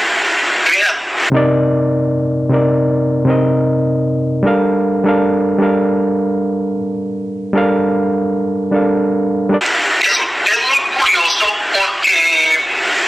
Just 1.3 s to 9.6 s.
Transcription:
1.30 1.32 C3 medium
1.30 2.14 C3 loud
1.30 1.33 C4 medium
1.30 2.15 C4 medium
1.30 1.34 D#4 medium
1.30 1.35 A#4 medium
1.30 1.37 D5 medium
1.34 2.15 D#4 medium
1.34 2.16 A#4 medium
1.34 2.17 D5 loud
2.50 3.08 C3 medium
2.50 3.08 C4 medium
2.50 3.09 D#4 medium
2.50 3.10 A#4 medium
2.54 3.10 D5 medium
3.25 4.08 C3 medium
3.25 4.09 C4 medium
3.25 4.09 D#4 medium
3.25 4.10 A#4 medium
3.30 4.11 D#5 medium
4.43 4.84 G3 medium
4.43 4.85 D4 medium
4.43 4.86 A4 medium
4.43 4.86 A#4 medium
4.47 4.87 F5 loud
5.04 5.46 G3 medium
5.04 5.47 D4 medium
5.04 5.47 A4 medium
5.04 5.48 A#4 medium
5.09 5.48 F5 medium
5.58 6.70 G3 medium
5.58 6.71 D4 medium
5.58 6.72 A4 medium
5.58 6.72 A#4 medium
5.63 6.73 F5 medium
7.53 8.37 G3 medium
7.53 8.37 D4 medium
7.53 8.38 A4 medium
7.53 8.38 A#4 medium
7.58 8.39 F5 loud
8.71 9.30 G3 medium
8.71 9.31 D4 medium
8.71 9.32 A4 medium
8.71 9.32 A#4 medium
8.76 9.32 F5 medium
9.49 9.61 G3 medium
9.49 9.61 D4 medium
9.49 9.61 A4 medium
9.49 9.61 A#4 medium
9.54 9.61 D5 loud

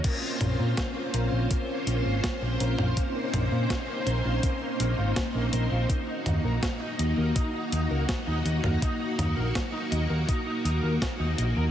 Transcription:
0.04 0.13 A#3 medium
0.04 11.70 A#3 medium
0.04 5.86 C4 medium
0.04 5.86 C#4 medium
0.04 2.94 F4 medium
0.04 5.86 C5 medium
0.04 kick loud
0.04 closed hi-hat medium
0.04 crash medium
0.23 0.32 A#3 medium
0.41 0.54 A#1 medium
0.41 0.55 A#3 medium
0.41 closed hi-hat medium
0.41 mid tom medium
0.59 0.73 A#2 medium
0.59 0.68 F4 medium
0.77 kick loud
0.77 snare loud
0.77 closed hi-hat loud
0.96 1.05 A#3 loud
1.14 1.27 A#1 medium
1.14 1.23 A#4 medium
1.14 closed hi-hat medium
1.32 1.46 A#1 medium
1.32 1.38 F4 medium
1.50 1.60 A#3 medium
1.50 kick loud
1.50 closed hi-hat medium
1.69 1.78 A#3 medium
1.87 2.00 A#1 medium
1.87 2.01 A#3 medium
1.87 closed hi-hat medium
2.05 2.19 G#1 medium
2.05 2.15 F4 medium
2.24 kick loud
2.24 snare loud
2.24 closed hi-hat loud
2.42 2.56 A#1 medium
2.42 2.51 A#3 loud
2.60 2.74 A#1 medium
2.60 2.69 A#4 medium
2.60 closed hi-hat medium
2.79 2.92 A#1 medium
2.79 2.84 F4 medium
2.79 mid tom medium
2.97 3.06 A#3 medium
2.97 11.70 D#4 medium
2.97 kick loud
2.97 closed hi-hat loud
3.15 3.24 A#3 medium
3.34 3.47 A#1 medium
3.34 3.47 A#3 medium
3.34 closed hi-hat medium
3.34 mid tom medium
3.52 3.65 A#2 medium
3.52 3.61 F4 medium
3.70 kick loud
3.70 snare loud
3.70 closed hi-hat loud
3.88 3.98 A#3 loud
4.07 4.20 A#1 medium
4.07 4.16 A#4 medium
4.07 closed hi-hat medium
4.25 4.39 A#1 medium
4.25 4.30 F4 medium
4.43 4.52 A#3 medium
4.43 kick loud
4.43 closed hi-hat loud
4.62 4.71 A#3 medium
4.80 4.93 A#1 medium
4.80 4.93 A#3 medium
4.80 closed hi-hat medium
4.98 5.12 G#1 medium
4.98 5.07 F4 medium
5.16 kick loud
5.16 snare loud
5.16 closed hi-hat medium
5.35 5.48 A#1 medium
5.35 5.44 A#3 loud
5.53 5.67 A#1 medium
5.53 5.62 A#4 medium
5.53 closed hi-hat medium
5.71 5.85 A#1 medium
5.71 5.77 F4 medium
5.89 5.99 D#4 medium
5.89 11.70 F#4 medium
5.89 kick loud
5.89 closed hi-hat medium
6.08 6.17 D#4 medium
6.26 6.40 D#2 medium
6.26 6.40 D#4 medium
6.26 closed hi-hat medium
6.26 mid tom loud
6.44 6.58 A#1 medium
6.44 6.54 A#4 medium
6.63 kick loud
6.63 snare loud
6.63 closed hi-hat medium
6.81 6.90 D#4 loud
6.99 7.13 D#2 medium
6.99 7.08 D#5 medium
6.99 closed hi-hat medium
7.18 7.31 D#2 medium
7.18 7.23 A#4 medium
7.36 7.45 D#4 medium
7.36 kick loud
7.36 closed hi-hat medium
7.54 7.63 D#4 medium
7.72 7.86 D#2 medium
7.72 7.86 D#4 medium
7.72 closed hi-hat medium
7.91 8.04 C#2 medium
7.91 8.00 A#4 medium
8.09 kick loud
8.09 snare loud
8.09 closed hi-hat medium
8.27 8.41 D#2 medium
8.27 8.36 D#4 loud
8.45 8.59 D#2 medium
8.45 8.55 D#5 medium
8.45 closed hi-hat medium
8.64 8.77 D#2 medium
8.64 8.69 A#4 medium
8.64 mid tom loud
8.82 8.91 D#4 medium
8.82 kick loud
8.82 closed hi-hat medium
9.00 9.10 D#4 medium
9.19 9.32 D#2 medium
9.19 9.32 D#4 medium
9.19 closed hi-hat medium
9.19 mid tom loud
9.37 9.51 A#1 medium
9.37 9.46 A#4 medium
9.55 kick loud
9.55 snare loud
9.55 closed hi-hat medium
9.73 9.83 D#4 loud
9.92 10.05 D#2 medium
9.92 10.01 D#5 medium
9.92 closed hi-hat medium
10.10 10.24 D#2 medium
10.10 10.16 A#4 medium
10.28 10.38 D#4 medium
10.28 kick loud
10.28 closed hi-hat medium
10.46 10.56 D#4 medium
10.65 10.79 D#2 medium
10.65 10.79 D#4 medium
10.65 closed hi-hat medium
10.83 10.97 D#2 medium
10.83 10.92 A#4 medium
11.02 kick loud
11.02 snare loud
11.02 closed hi-hat loud
11.20 11.33 D#2 medium
11.20 11.29 D#4 loud
11.38 11.52 A#1 medium
11.38 11.47 D#5 medium
11.38 closed hi-hat medium
11.56 11.70 D#2 medium
11.56 11.62 A#4 medium

